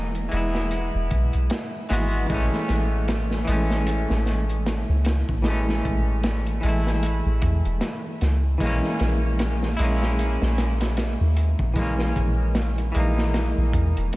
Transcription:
0.00 0.29 E1 medium
0.00 0.26 E3 medium
0.00 0.28 G#3 medium
0.00 0.29 B3 medium
0.00 0.30 D#4 medium
0.15 closed hi-hat soft
0.29 0.90 E1 medium
0.29 1.85 E3 medium
0.29 1.86 G#3 medium
0.29 closed hi-hat medium
0.34 1.88 B3 medium
0.34 1.89 E4 medium
0.55 snare soft
0.71 closed hi-hat medium
0.95 1.09 E1 medium
1.11 1.31 B1 medium
1.11 kick medium
1.11 closed hi-hat medium
1.33 1.49 B1 medium
1.33 closed hi-hat soft
1.50 snare loud
1.50 closed hi-hat medium
1.89 2.26 G#1 medium
1.89 2.25 E3 medium
1.89 2.26 G#3 medium
1.89 2.26 B3 medium
1.89 2.27 F#4 loud
1.89 snare soft
1.89 closed hi-hat medium
2.26 2.50 A1 medium
2.26 3.42 E3 medium
2.26 3.44 G#3 medium
2.26 kick medium
2.26 closed hi-hat medium
2.32 3.45 A3 medium
2.32 3.46 C#4 loud
2.52 snare soft
2.69 3.45 A1 medium
2.69 snare medium
2.69 closed hi-hat medium
3.08 snare loud
3.08 closed hi-hat medium
3.31 snare medium
3.45 4.06 A1 medium
3.45 5.40 E3 medium
3.45 5.41 G#3 medium
3.45 closed hi-hat medium
3.50 5.42 A3 medium
3.50 5.43 C#4 loud
3.70 snare medium
3.87 closed hi-hat medium
4.10 4.85 A1 medium
4.10 snare soft
4.26 snare soft
4.26 closed hi-hat medium
4.49 closed hi-hat soft
4.66 snare loud
4.66 closed hi-hat medium
4.89 5.23 C#2 medium
5.05 snare loud
5.05 closed hi-hat medium
5.29 5.82 A1 medium
5.29 kick medium
5.42 6.58 E3 medium
5.42 6.59 G#3 medium
5.42 snare loud
5.42 closed hi-hat medium
5.48 6.61 A3 medium
5.48 6.62 C#4 medium
5.69 snare soft
5.85 6.61 A1 medium
5.85 kick medium
5.85 closed hi-hat medium
6.24 snare loud
6.24 closed hi-hat medium
6.47 closed hi-hat soft
6.61 7.21 A1 medium
6.61 8.56 E3 medium
6.61 8.57 G#3 medium
6.61 closed hi-hat medium
6.66 8.58 A3 medium
6.66 8.59 E4 medium
6.87 snare soft
7.03 closed hi-hat medium
7.26 7.41 A1 loud
7.42 7.63 E2 medium
7.42 kick medium
7.42 closed hi-hat medium
7.65 7.80 E1 medium
7.65 closed hi-hat soft
7.81 snare loud
7.81 closed hi-hat medium
8.21 8.57 C#2 medium
8.21 snare soft
8.21 closed hi-hat medium
8.58 8.81 A#1 medium
8.58 9.74 E3 medium
8.58 9.75 G#3 medium
8.58 kick medium
8.58 closed hi-hat medium
8.63 9.76 A#3 medium
8.63 9.78 C#4 loud
8.83 snare soft
8.99 9.76 A#1 medium
8.99 snare medium
8.99 closed hi-hat medium
9.39 snare loud
9.39 closed hi-hat medium
9.63 snare medium
9.77 10.37 A#1 medium
9.77 11.73 G#3 medium
9.77 11.71 E4 medium
9.77 closed hi-hat medium
9.82 11.74 A#3 medium
9.82 11.75 C#4 loud
10.03 snare medium
10.19 closed hi-hat medium
10.42 11.16 A#1 medium
10.42 snare soft
10.58 snare loud
10.58 closed hi-hat medium
10.81 snare medium
10.81 closed hi-hat medium
10.97 snare loud
10.97 closed hi-hat medium
11.21 11.55 D#2 loud
11.37 closed hi-hat medium
11.59 12.13 A#1 medium
11.59 kick loud
11.74 12.90 E3 medium
11.74 12.91 G#3 medium
11.74 kick loud
11.74 closed hi-hat medium
11.79 12.92 A#3 medium
11.79 12.94 C#4 medium
11.99 snare soft
12.16 12.92 A#1 medium
12.16 kick medium
12.16 closed hi-hat medium
12.55 snare loud
12.55 closed hi-hat medium
12.78 closed hi-hat soft
12.92 13.53 A#1 medium
12.92 14.16 E3 medium
12.92 14.16 G#3 medium
12.92 closed hi-hat medium
12.97 14.16 A#3 medium
12.97 14.16 D#4 medium
13.18 snare medium
13.34 snare medium
13.34 closed hi-hat medium
13.57 13.72 A#1 medium
13.73 13.94 E2 medium
13.73 kick medium
13.73 closed hi-hat medium
13.97 14.12 E1 medium
13.97 closed hi-hat soft
14.13 closed hi-hat medium

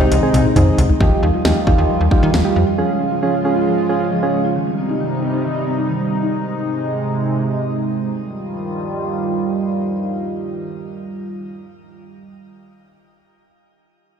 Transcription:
0.00 0.09 C2 medium
0.00 0.97 C3 medium
0.00 0.99 G#3 medium
0.00 0.52 D#4 medium
0.00 0.97 D#4 loud
0.12 0.20 C2 loud
0.12 0.18 D#3 medium
0.12 closed hi-hat medium
0.12 high tom medium
0.23 0.41 C4 medium
0.23 0.41 D#4 medium
0.23 0.41 G#4 loud
0.34 0.42 C2 loud
0.34 0.40 C4 medium
0.34 closed hi-hat medium
0.34 mid tom medium
0.45 0.52 D#4 medium
0.45 mid tom medium
0.56 0.64 C2 loud
0.56 0.63 D#3 medium
0.56 0.80 C4 medium
0.56 0.80 D#4 medium
0.56 0.80 G#4 loud
0.56 closed hi-hat medium
0.56 mid tom loud
0.78 0.86 C2 loud
0.78 0.85 C4 medium
0.78 closed hi-hat medium
0.78 floor tom loud
0.89 0.96 D#4 loud
0.89 floor tom loud
1.00 1.09 D#2 loud
1.00 2.77 D#3 medium
1.00 1.07 F3 medium
1.00 2.77 G3 medium
1.00 1.24 D#4 medium
1.00 1.24 F4 medium
1.00 2.77 F4 medium
1.00 1.24 G4 loud
1.00 kick loud
1.11 1.18 G3 medium
1.23 1.31 D#2 loud
1.23 1.29 D#4 medium
1.34 1.40 F4 medium
1.45 1.53 D#2 loud
1.45 1.51 F3 medium
1.45 1.57 D#4 medium
1.45 1.57 F4 medium
1.45 1.57 G4 medium
1.45 snare loud
1.67 1.75 D#2 medium
1.67 1.91 D#4 medium
1.67 1.74 D#4 medium
1.67 1.91 F4 medium
1.67 1.91 G4 loud
1.67 kick medium
1.78 1.86 D#2 loud
1.78 1.85 F4 medium
1.89 1.96 F3 medium
2.01 2.09 D#2 medium
2.11 2.29 D#4 medium
2.11 2.18 D#4 medium
2.11 2.29 F4 medium
2.11 2.29 G4 medium
2.11 kick medium
2.23 2.31 D#3 loud
2.23 2.29 F4 medium
2.34 2.42 D#2 loud
2.34 2.40 F3 medium
2.34 snare medium
2.45 2.51 G3 medium
2.45 2.63 D#4 medium
2.45 2.63 F4 medium
2.45 2.63 G4 loud
2.56 2.64 F2 medium
2.56 2.63 D#4 medium
2.67 2.74 F4 medium
2.78 4.54 C#3 medium
2.78 2.85 F3 medium
2.78 4.54 G#3 medium
2.78 3.02 C#4 medium
2.78 3.02 F4 medium
2.78 4.54 F4 medium
2.78 3.02 G#4 medium
2.89 2.96 G#3 medium
3.00 3.07 C#4 medium
3.11 3.18 F4 medium
3.22 3.29 F3 medium
3.22 3.35 C#4 medium
3.22 3.35 F4 medium
3.22 3.35 G#4 medium
3.45 3.51 C#4 medium
3.45 3.69 C#4 medium
3.45 3.69 F4 medium
3.45 3.69 G#4 loud
3.56 3.63 F4 medium
3.67 3.74 F3 medium
3.89 3.96 C#4 medium
3.89 4.07 C#4 medium
3.89 4.07 F4 medium
3.89 4.07 G#4 medium
4.00 4.07 F4 medium
4.11 4.18 F3 medium
4.23 4.41 C#4 medium
4.23 4.41 F4 medium
4.23 4.41 G#4 medium
4.34 4.40 C#4 medium
4.45 4.51 F4 medium
4.56 6.32 C3 medium
4.56 4.63 D#3 medium
4.56 6.32 G3 medium
4.56 8.08 D#4 medium
4.67 4.74 G3 medium
4.78 4.85 C4 medium
4.89 4.96 D#4 medium
5.00 5.07 D#3 medium
5.23 5.29 C4 medium
5.34 5.40 D#4 medium
5.45 5.51 D#3 medium
5.67 5.74 C4 medium
5.78 5.85 D#4 medium
5.89 5.96 D#3 medium
6.01 6.07 G3 medium
6.12 6.18 C4 medium
6.23 6.29 D#4 medium
6.34 8.10 C3 medium
6.34 8.10 G#3 medium
8.12 12.34 D#3 medium
8.12 12.34 G3 medium
8.12 12.33 F4 medium

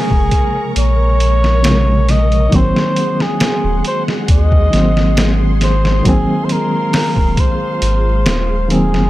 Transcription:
0.00 1.61 C3 loud
0.00 1.58 C#3 loud
0.00 1.59 F3 medium
0.00 1.60 G#3 medium
0.00 0.73 G#4 loud
0.00 2.49 A#4 medium
0.00 2.49 A#5 medium
0.00 2.49 C#6 medium
0.11 0.29 F1 loud
0.11 kick medium
0.31 kick medium
0.31 closed hi-hat medium
0.76 2.49 A#1 medium
0.76 2.12 C#5 loud
0.76 closed hi-hat medium
1.20 closed hi-hat medium
1.44 snare soft
1.62 2.48 C3 medium
1.62 2.47 C#3 medium
1.62 2.47 F3 medium
1.62 2.48 G#3 medium
1.62 snare loud
1.62 closed hi-hat medium
2.09 2.56 D#5 loud
2.09 snare soft
2.09 closed hi-hat medium
2.32 closed hi-hat soft
2.49 2.73 G#1 loud
2.49 4.66 D#3 loud
2.49 4.67 F#3 medium
2.49 9.09 G#4 medium
2.49 9.09 C6 medium
2.49 kick loud
2.49 closed hi-hat medium
2.53 4.69 A#3 medium
2.53 4.70 C4 loud
2.53 3.24 C5 loud
2.53 6.02 F#5 medium
2.76 snare medium
2.96 closed hi-hat medium
3.20 3.86 G#4 loud
3.20 snare soft
3.40 snare loud
3.40 closed hi-hat medium
3.64 3.82 D#1 loud
3.85 4.04 C5 loud
3.85 closed hi-hat medium
4.08 snare medium
4.28 4.68 D#2 medium
4.28 5.32 D#5 loud
4.28 kick loud
4.28 closed hi-hat medium
4.52 kick medium
4.70 6.02 G#1 loud
4.70 5.99 D#3 medium
4.70 6.00 F#3 medium
4.70 snare soft
4.70 closed hi-hat medium
4.74 6.01 A#3 medium
4.74 6.02 C4 medium
4.97 snare medium
5.17 snare loud
5.17 closed hi-hat loud
5.61 6.04 C5 loud
5.61 snare medium
5.61 closed hi-hat medium
5.85 snare medium
6.02 6.26 G#1 loud
6.02 8.64 D#3 medium
6.02 8.65 F#3 medium
6.02 9.09 F5 medium
6.02 kick loud
6.02 closed hi-hat medium
6.07 8.66 A#3 medium
6.07 8.67 C4 loud
6.07 6.46 G#4 loud
6.45 6.54 C5 medium
6.49 7.42 A#4 loud
6.49 closed hi-hat medium
6.93 snare loud
6.93 open hi-hat medium
7.17 7.35 D#1 loud
7.17 kick medium
7.37 8.71 C5 loud
7.37 kick loud
7.37 closed hi-hat medium
7.82 8.26 G#1 medium
7.82 closed hi-hat medium
8.26 8.95 D#1 medium
8.26 snare loud
8.26 closed hi-hat medium
8.68 9.09 D#3 medium
8.68 9.09 F#3 medium
8.68 9.09 A#3 medium
8.68 9.09 C4 loud
8.68 9.09 G#4 loud
8.68 closed hi-hat medium
8.94 9.09 F#1 loud
8.94 snare soft

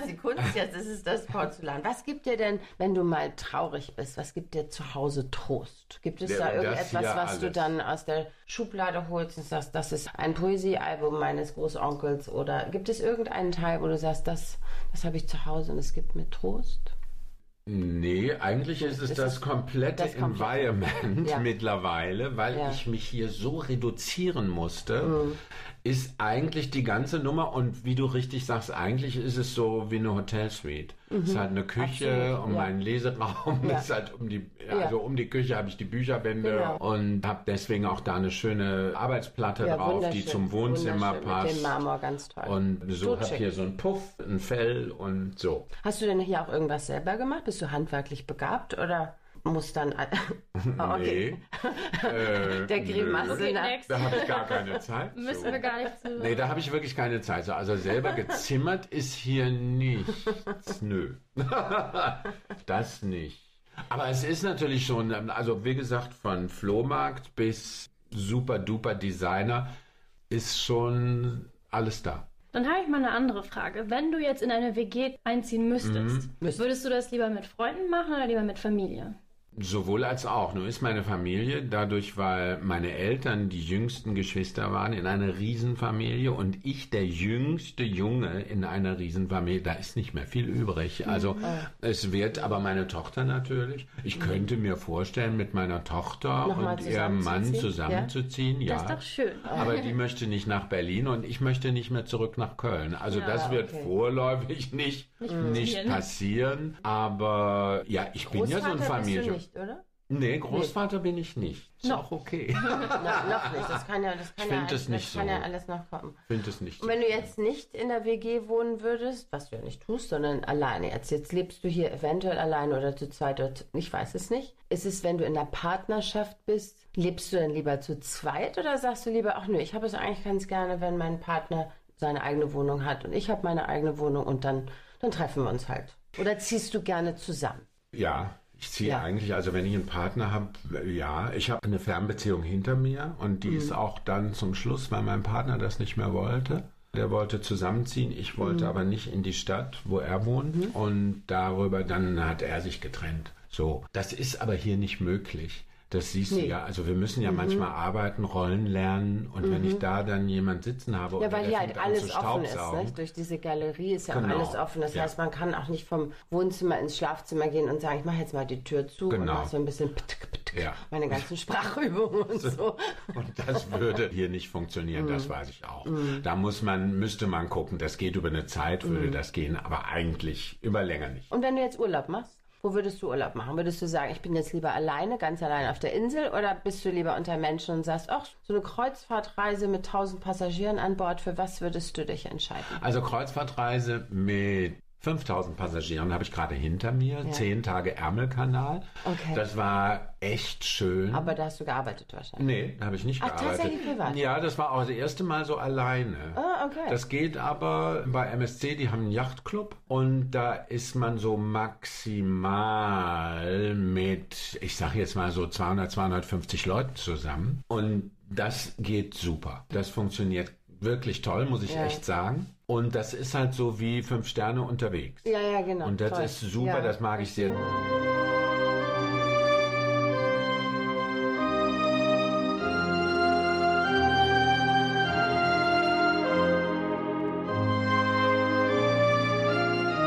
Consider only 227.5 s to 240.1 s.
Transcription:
227.50 228.20 G4 medium
227.50 228.80 C5 medium
227.50 230.28 G5 medium
227.55 228.68 C2 medium
227.55 228.69 C3 medium
227.55 228.87 C3 medium
227.55 228.82 C4 medium
227.55 228.83 C5 loud
227.55 228.83 C6 loud
227.55 228.81 C6 loud
227.78 229.06 G3 medium
227.97 228.81 D#4 medium
227.97 228.42 D#4 medium
227.97 228.81 G4 medium
228.21 229.51 G4 medium
228.43 228.88 D#4 medium
228.64 228.88 D#5 medium
228.81 229.98 B1 medium
228.81 229.99 B2 medium
228.81 229.25 D4 medium
228.81 229.99 D4 medium
228.81 229.25 G4 medium
228.81 230.12 D5 medium
228.81 230.13 D5 loud
228.81 230.13 D6 medium
228.81 230.13 D6 loud
228.86 230.18 B2 medium
229.08 232.64 G3 medium
229.26 230.11 D4 medium
229.26 229.72 D4 medium
229.26 230.11 G4 medium
229.52 230.76 G4 medium
229.73 230.18 D4 medium
229.94 230.18 D5 medium
230.12 231.23 C2 medium
230.12 231.23 C3 medium
230.12 232.64 C3 medium
230.12 230.96 C4 medium
230.12 230.94 C5 medium
230.12 230.95 C5 medium
230.12 230.94 C6 loud
230.12 230.95 C6 loud
230.55 231.76 C4 medium
230.55 231.76 G4 medium
230.78 232.00 G4 medium
230.96 231.38 C4 medium
230.96 231.36 C5 medium
230.96 231.40 C5 medium
230.96 231.39 C6 medium
230.96 231.37 C6 medium
231.19 231.59 C6 medium
231.37 232.45 C2 medium
231.37 232.45 C3 medium
231.37 232.57 D#4 medium
231.37 232.57 D#5 loud
231.37 232.35 D#5 medium
231.37 232.64 G5 medium
231.37 232.35 D#6 medium
231.37 232.60 D#6 loud
231.60 235.50 C6 medium
231.78 232.57 C4 medium
231.78 232.58 G4 medium
231.78 232.19 C5 medium
232.01 232.64 G4 medium
232.20 233.21 C5 medium
232.40 236.30 C4 medium
232.58 233.70 F1 medium
232.58 233.88 F2 medium
232.58 233.70 F2 medium
232.58 232.99 C4 medium
232.58 233.85 F4 loud
232.58 232.98 G#4 medium
232.58 233.86 F5 loud
232.58 233.83 F5 loud
232.58 233.82 F6 loud
232.58 233.85 F6 loud
232.81 233.88 G#3 medium
232.99 233.82 C4 medium
232.99 233.88 D#4 medium
232.99 233.82 G#4 medium
233.22 234.45 C5 medium
233.44 233.88 G#4 medium
233.64 233.88 D#5 medium
233.84 234.92 E1 loud
233.84 235.09 E2 medium
233.84 234.92 E2 medium
233.84 234.23 C4 medium
233.84 234.24 G4 medium
233.84 235.06 G4 loud
233.84 235.05 G5 loud
233.84 235.06 G5 loud
233.84 235.05 G6 loud
233.84 235.06 G6 loud
234.06 235.09 G3 medium
234.25 235.04 C4 medium
234.25 235.09 E4 medium
234.25 235.04 G4 medium
234.47 235.67 C5 medium
234.67 235.10 G4 medium
234.88 235.10 E5 medium
235.05 236.12 F1 medium
235.05 236.12 F2 loud
235.05 237.51 F2 medium
235.05 235.45 D#4 medium
235.05 236.26 F4 loud
235.05 235.44 G#4 medium
235.05 236.25 F5 loud
235.05 236.26 F5 loud
235.05 236.28 F6 loud
235.05 236.26 F6 loud
235.28 237.25 G#3 medium
235.46 236.63 D#4 medium
235.46 237.05 D#4 medium
235.46 236.63 G#4 medium
235.68 236.85 C5 medium
235.87 236.64 G#4 medium
236.06 236.45 D#5 medium
236.24 237.33 F1 loud
236.24 237.33 F2 loud
236.24 236.64 C4 medium
236.24 236.65 C5 medium
236.24 236.65 C5 loud
236.24 236.66 C6 medium
236.24 236.65 C6 loud
236.24 239.96 C6 medium
236.46 238.49 D#5 medium
236.65 237.45 D#4 medium
236.65 238.28 G#4 medium
236.65 237.45 G#4 medium
236.86 238.07 C5 medium
237.06 237.87 D#4 medium
237.26 237.65 G#3 medium
237.46 238.55 G#1 medium
237.46 238.72 G#2 medium
237.46 238.56 G#2 loud
237.46 238.66 C4 loud
237.46 238.66 C5 loud
237.46 238.71 C5 loud
237.46 238.65 C6 loud
237.46 238.72 C6 loud
237.67 238.90 G#3 medium
237.88 238.73 D#4 medium
237.88 238.68 D#4 medium
237.88 238.68 G#4 medium
238.29 239.51 G#4 medium
238.51 238.73 D#5 medium
238.68 239.78 A#1 loud
238.68 239.78 A#2 loud
238.68 239.96 A#2 medium
238.68 239.08 C4 medium
238.68 239.50 D4 loud
238.68 239.07 G#4 medium
238.68 239.50 D5 loud
238.68 239.51 D5 medium
238.68 239.51 D6 loud
238.91 239.96 G#3 medium
239.09 239.90 C4 medium
239.09 239.96 C4 medium
239.09 239.90 G#4 medium
239.31 240.07 A#4 medium
239.49 239.93 F4 medium
239.49 239.96 G#4 medium
239.49 239.92 F5 medium
239.49 239.92 F5 loud
239.49 239.91 F6 medium
239.49 239.91 F6 loud
239.73 239.96 C5 medium
239.91 240.07 D#2 medium
239.91 240.07 D#3 medium
239.91 240.07 D#4 loud
239.91 240.07 D#5 loud
239.91 240.07 D#5 medium
239.91 240.07 D#6 loud

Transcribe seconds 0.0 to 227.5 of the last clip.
es die Kunst, jetzt ist es das Porzellan. Was gibt dir denn, wenn du mal traurig bist, was gibt dir zu Hause Trost? Gibt es Ja, da irgendetwas, was du alles. dann aus der Schublade holst und sagst, das ist ein Poesiealbum meines Großonkels? Oder gibt es irgendeinen Teil, wo du sagst, das, das habe ich zu Hause und es gibt mir Trost? Nee, eigentlich ist es Ist das komplette das Environment Ja. mittlerweile, weil Ja. Mhm. ich mich hier so reduzieren musste, ist eigentlich die ganze Nummer und wie du richtig sagst, eigentlich ist es so wie eine Hotelsuite. Es ist halt eine Küche Mhm. Absolut, und ja. mein Leseraum Ja. ist halt um die, Ja. also um die Küche habe ich die Bücherwände Genau. und habe deswegen auch da eine schöne Arbeitsplatte drauf, die zum Wohnzimmer passt. Mit dem Marmor, ganz toll. Und so schick. hier so ein Puff, ein Fell und so. Hast du denn hier auch irgendwas selber gemacht? Bist du handwerklich begabt oder muss dann... Ah, okay. Äh, Der nö. Grimasse Okay. Da habe ich gar keine Zeit. müssen wir gar nicht zu. Nee, da habe ich wirklich keine Zeit. zu. Also selber gezimmert ist hier nichts. Nö. das nicht. Aber es ist natürlich schon, also wie gesagt, von Flohmarkt bis super duper Designer ist schon alles da. Dann habe ich mal eine andere Frage. Wenn du jetzt in eine WG einziehen müsstest, Mhm. würdest du das lieber mit Freunden machen oder lieber mit Familie? Sowohl als auch. Nur ist meine Familie, dadurch, weil meine Eltern die jüngsten Geschwister waren in einer Riesenfamilie und ich der jüngste Junge in einer Riesenfamilie, da ist nicht mehr viel übrig. Also es wird aber meine Tochter natürlich. Ich könnte mir vorstellen, mit meiner Tochter Nochmal und ihrem Mann zusammenzuziehen? Ja. Das ist doch schön. Aber die möchte nicht nach Berlin und ich möchte nicht mehr zurück nach Köln. Also das wird okay. vorläufig nicht, nicht, passieren. passieren. Aber ja, ich bin ja so ein Großvater bist du Familie. nicht, oder? Nee, Großvater bin ich nicht. Ist auch okay. Na, noch nicht. Das kann ja, das kann Ich ja, nicht das kann so. ja alles noch kommen. Finde es nicht. Und wenn du jetzt nicht in der WG wohnen würdest, was du ja nicht tust, sondern alleine jetzt, jetzt lebst du hier eventuell alleine oder zu zweit oder zu, ich weiß es nicht. Ist es, wenn du in der Partnerschaft bist, lebst du dann lieber zu zweit oder sagst du lieber, ach nö, ich habe es eigentlich ganz gerne, wenn mein Partner seine eigene Wohnung hat und ich habe meine eigene Wohnung und dann, dann treffen wir uns halt. Oder ziehst du gerne zusammen? Ja, ich ziehe Ja. eigentlich, also wenn ich einen Partner habe, ja, ich habe eine Fernbeziehung hinter mir und die Mhm. ist auch dann zum Schluss, weil mein Partner das nicht mehr wollte. Der wollte zusammenziehen, ich wollte Mhm. aber nicht in die Stadt, wo er wohnt und darüber dann hat er sich getrennt. So, das ist aber hier nicht möglich. Das siehst du Nee. ja. Also wir müssen Mhm. ja manchmal arbeiten, Rollen lernen und wenn ich da dann jemand sitzen habe Ja, oder weil hier halt alles offen ist, nicht? Durch diese Galerie ist ja Genau. alles offen. Das Ja. heißt, man kann auch nicht vom Wohnzimmer ins Schlafzimmer gehen und sagen, ich mache jetzt mal die Tür zu und Genau. mache so ein bisschen ptk, ptk, Ja. meine ganzen Sprachübungen und so. Und das würde hier nicht funktionieren, das Mhm. weiß ich auch. Da muss man, müsste man gucken, das geht über eine Zeit, würde Mhm. das gehen, aber eigentlich über länger nicht. Und wenn du jetzt Urlaub machst, wo würdest du Urlaub machen? Würdest du sagen, ich bin jetzt lieber alleine, ganz allein auf der Insel oder bist du lieber unter Menschen und sagst, ach, so eine Kreuzfahrtreise mit tausend Passagieren an Bord, für was würdest du dich entscheiden? Also Kreuzfahrtreise mit 5000 Passagieren habe ich gerade hinter mir, zehn Tage Ärmelkanal. Okay. Das war echt schön. Aber da hast du gearbeitet wahrscheinlich. Nee, da habe ich nicht Ach, gearbeitet. tatsächlich privat? Ja, das war auch das erste Mal so alleine. Ah, okay. Das geht aber bei MSC, die haben einen Yachtclub und da ist man so maximal mit, ich sage jetzt mal so 200, 250 Leuten zusammen und das geht super. Das funktioniert wirklich toll, muss ich Ja. echt sagen. Und das ist halt so wie fünf Sterne unterwegs. Ja, ja, genau. Und das Toll. ist super, Ja, das mag ich sehr.